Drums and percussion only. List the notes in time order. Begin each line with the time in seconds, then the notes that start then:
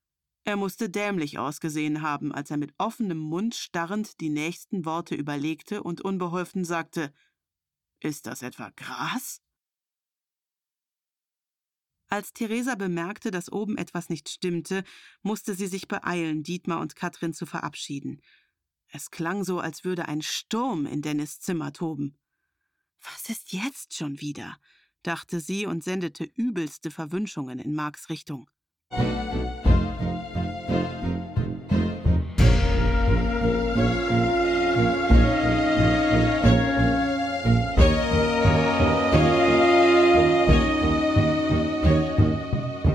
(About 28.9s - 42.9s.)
28.97 taiko
29.66 taiko
31.37 taiko mid
31.71 taiko high
32.06 taiko low
32.38 concert bass drum, taiko, crash
33.07 taiko low-mid
35.11 taiko
35.77 taiko low-mid
37.77 taiko
38.45 taiko low-mid
40.48 taiko
41.16 taiko low-mid
42.18 taiko low-mid
42.53 taiko mid
42.86 taiko low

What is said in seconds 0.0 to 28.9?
Er musste dämlich ausgesehen haben, als er mit offenem Mund starrend die nächsten Worte überlegte und unbeholfen sagte Ist das etwa Gras? Als Theresa bemerkte, dass oben etwas nicht stimmte, musste sie sich beeilen, Dietmar und Katrin zu verabschieden. Es klang so, als würde ein Sturm in Dennis Zimmer toben. Was ist jetzt schon wieder? dachte sie und sendete übelste Verwünschungen in Marks Richtung.